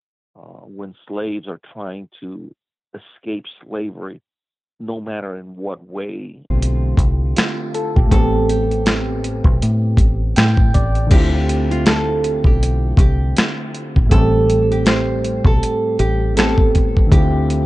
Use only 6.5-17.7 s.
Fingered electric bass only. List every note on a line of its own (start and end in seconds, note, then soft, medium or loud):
6.50 6.94 B1 loud
6.98 7.33 C2 medium
7.97 8.11 A#1 medium
8.12 9.42 A1 loud
9.45 9.60 B1 loud
9.63 9.96 A2 loud
9.98 10.33 A1 medium
10.37 10.71 A2 loud
10.75 11.09 A1 medium
11.12 12.42 D2 loud
12.45 12.94 B1 medium
12.98 13.33 C2 medium
13.97 14.10 A#1 medium
14.12 15.42 A1 loud
15.45 15.60 B1 loud
16.00 16.55 A1 medium
17.12 17.66 D2 loud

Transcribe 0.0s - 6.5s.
uh, when slaves are trying to escape slavery, no matter in what way.